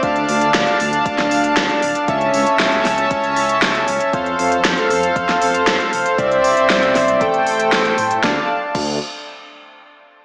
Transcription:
<<
  \new Staff \with { instrumentName = "Supersaw synth" } { \time 4/4 \key d \minor \tempo 4 = 117 <d' d'' f'' a''>1 | <cis' cis'' e'' a''>1 | <a' c'' f''>1 | <c' d'' e''>2 <a a' g''>2 |
<d' d'' f'' a''>8 r2. r8 | }
  \new Staff \with { instrumentName = "Detuned saw bass" } { \clef bass \time 4/4 \key d \minor d,8 d,8 d,16 r16 d,8 d,16 d,16 d,8 d,16 r16 d,,16 r16 | cis,8 cis,16 r16 cis,8 cis,8 cis,16 cis,16 cis,8 cis,8 cis,16 r16 | f,8 f,8 f,16 r16 f,8 f,16 f,16 f,8 f,16 r16 f,,16 r16 | c,8 c,16 r16 c,8 c,8 a,,16 a,,16 a,,8 a,,8 a,8 |
d,16 r8. d,8 r2 r8 | }
  \new DrumStaff \with { instrumentName = "Drums" } \drummode { \time 4/4 <hh bd>16 hh16 hho16 hh16 <hh sn>16 hh16 hho16 hh16 <hh bd>16 <hh sn>16 hho16 hh16 <hh sn>16 hh16 hho16 hh16 | <hh bd>16 hh16 hho16 hh16 <hh sn>16 hh16 <hho sn>16 hh16 <hh bd>16 hh16 hho16 hh16 <hh sn>16 hh16 hho16 hh16 | <hh bd>16 hh16 hho16 hh16 <hh sn>16 hh16 hho16 hh16 <hh bd>16 <hh sn>16 hho16 hh16 <hh sn>16 hh16 hho16 hh16 | <hh bd>16 hh16 hho16 hh16 <hh sn>16 hh16 <hho sn>16 hh16 <hh bd>16 hh16 hho16 hh16 <hh sn>16 hh16 hho16 hh16 |
<bd sn>4 <cymc bd>4 r4 r4 | }
>>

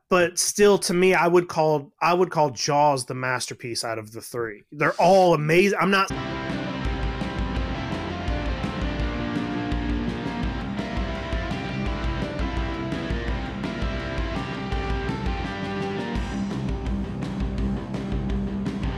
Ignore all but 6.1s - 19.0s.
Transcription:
<<
  \new Staff \with { instrumentName = "Overdriven electric guitar" } { \time 4/4 \key c \mixolydian \tempo 4 = 168 << { e''4 d''8 c''4. r4 | c''8 e''4 f''8 d''8 c''4 d''8~ | d''2. r4 | r4 e''8 e''4. g''8 g''8 |
e''8.~ e''32 c''32 d''8 e''2 r8 | r4 e''8 e''4. g''8 g''8 | g''4 a''8 g''2 r8 | r1 |
r1 | } \\ { e'4 d'8 c'4. r4 | c'8 e'4 f'8 d'8 c'4 d'8~ | d'2. r4 | r4 e'8 e'4. g'8 g'8 |
e'4 d'8 e'2 r8 | r4 e'8 e'4. g'8 g'8 | g'4 a'8 g'2 r8 | r1 |
r1 | } >> }
  \new Staff \with { instrumentName = "Distorted electric guitar" } { \clef bass \time 4/4 \key c \mixolydian <c g c'>8 <c g c'>8 <c g c'>8 <c g c'>8 <c g c'>8 <c g c'>8 <c g c'>8 <c g c'>8 | <f, c f>8 <f, c f>8 <f, c f>8 <f, c f>8 <f, c f>8 <f, c f>8 <f, c f>8 <f, c f>8 | <bes, f bes>8 <bes, f bes>8 <bes, f bes>8 <bes, f bes>8 <bes, f bes>8 <bes, f bes>8 <bes, f bes>8 <bes, f bes>8 | <c g c'>8 <c g>8 <bes f' bes'>8 <c g c'>4 <f c' f'>8 <c g c'>8 <c g>8 |
<d a d'>8 <c g c'>8 <c g>8 <f c' f'>8 <c g c'>8 <c g>8 <e b e'>8 <bes f' bes'>8 | <c g c'>8 <c g>8 <bes f' bes'>8 <c g c'>4 <f c' f'>8 <c g c'>8 <c g>8 | <d a d'>8 <c g c'>8 <c g>8 <f c' f'>8 <g d' g'>4. <bes f' bes'>8 | <c g c'>8 <c g>8 <c g>8 <c g>8 <c g>8 <c g>8 <c g>8 <c g>8 |
<c g>8 <c g>8 <c g>8 <c g>8 <c g>8 <c g>8 <c g>8 <f, c f>8 | }
  \new Staff \with { instrumentName = "Distorted electric guitar" } { \clef bass \time 4/4 \key c \mixolydian <c g c'>8 <c g c'>8 <c g c'>8 <c g c'>8 <c g c'>8 <c g c'>8 <c g c'>8 <c g c'>8 | <f, c f>8 <f, c f>8 <f, c f>8 <f, c f>8 <f, c f>8 <f, c f>8 <f, c f>8 <f, c f>8 | <bes, f bes>8 <bes, f bes>8 <bes, f bes>8 <bes, f bes>8 <bes, f bes>8 <bes, f bes>8 <bes, f bes>8 <bes, f bes>8 | <c g c'>8 <c g>8 <bes f' bes'>8 <c g c'>4 <f c' f'>8 <c g c'>8 <c g>8 |
<d a d'>8 <c g c'>8 <c g>8 <f c' f'>8 <c g c'>8 <c g>8 <e b e'>8 <bes f' bes'>8 | <c g c'>8 <c g>8 <bes f' bes'>8 <c g c'>4 <f c' f'>8 <c g c'>8 <c g>8 | <d a d'>8 <c g c'>8 <c g>8 <f c' f'>8 <g d' g'>4. <bes f' bes'>8 | <c g c'>8 <c g>8 <c g>8 <c g>8 <c g>8 <c g>8 <c g>8 <c g>8 |
<c g>8 <c g>8 <c g>8 <c g>8 <c g>8 <c g>8 <c g>8 <f, c f>8 | }
  \new Staff \with { instrumentName = "Distorted electric guitar" } { \clef bass \time 4/4 \key c \mixolydian <c g c'>2. <c g c'>8 r8 | <f, c f>2.~ <f, c f>8 <f, c f>8 | <bes, f bes>2.~ <bes, f bes>8 <bes, f bes>8 | <c g c'>8 <c g>8 <bes f' bes'>8 <c g c'>4 <f c' f'>8 <c g c'>8 <c g>8 |
<d a d'>8 <c g c'>8 <c g>8 <f c' f'>8 <c g c'>8 <c g>8 <e b e'>8 <bes f' bes'>8 | <c g c'>8 <c g>8 <bes f' bes'>8 <c g c'>4 <f c' f'>8 <c g c'>8 <c g>8 | <d a d'>8 <c g c'>8 <c g>8 <f c' f'>8 <g d' g'>4. <bes f' bes'>8 | r1 |
r1 | }
  \new Staff \with { instrumentName = "Picked electric bass" } { \clef bass \time 4/4 \key c \mixolydian c,8 c,8 c,8 c,8 c,8 c,8 c,8 e,8 | f,,8 f,,8 f,,8 f,,8 bes,,8 f,,8 d,4 | bes,,8 bes,,8 bes,,8 bes,,8 bes,,8 bes,,8 bes,,8 bes,,8 | c,8 c,8 bes,8 c,4 f,8 c,8 c,8 |
d,8 c,8 c,8 f,8 c,8 c,8 e,8 bes,8 | c,8 c,8 bes,8 c,4 f,8 c,8 c,8 | d,8 c,8 c,8 f,8 g,4. bes,8 | c,8 c,8 c,8 c8 c,8 e,8 c,8 c,8 |
c,8 c,8 c,8 c,8 c,8 c,8 c,8 f,,8 | }
  \new DrumStaff \with { instrumentName = "Drums" } \drummode { \time 4/4 cymc4 <cymc sn>4 <cymc bd>8 bd8 <cymc sn>8 bd8 | <cymc bd>4 <cymc sn>4 <cymc bd>8 bd8 <cymc sn>8 bd8 | <cymc bd>4 <cymc sn>4 <cymc bd>8 bd8 sn8 sn8 | <cymc bd>8 cymc8 <cymc sn>8 <cymc bd>8 cymc8 <cymc bd>8 <cymc sn>8 cymc8 |
<cymc bd>8 <cymc bd>8 <cymc sn>8 <cymc bd>8 <cymc bd>8 cymc8 <cymc sn>8 <cymc bd>8 | <cymc bd>8 cymc8 <cymc sn>8 <cymc bd>8 cymc8 <cymc bd>8 <cymc sn>8 cymc8 | <cymc bd>8 <cymc bd>8 <cymc sn>8 <cymc bd>8 sn8 sn8 sn8 sn8 | <cymc bd>4 <hho sn>8 bd8 <hho bd>4 <hho sn>8 bd8 |
<hho bd>4 <hho sn>8 bd8 <hho bd>4 <hho sn>8 bd8 | }
>>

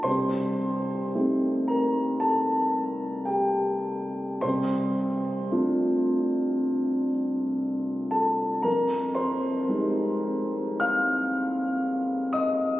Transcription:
\new Staff \with { instrumentName = "Grand piano" } { \time 4/4 \key c \dorian \tempo 4 = 57 << { <c'' c'''>4. <bes' bes''>8 <a' a''>4 <g' g''>4 | <c'' c'''>2~ <c'' c'''>8 r4 <a' a''>8 | <bes' bes''>8 <c'' c'''>4. <f'' f'''>4. <ees'' ees'''>8 | } \\ { c,4 <a c' ees' g'>2. | c,4 <a c' d' f'>2. | f,4 <aes c' ees' g'>2. | } >> }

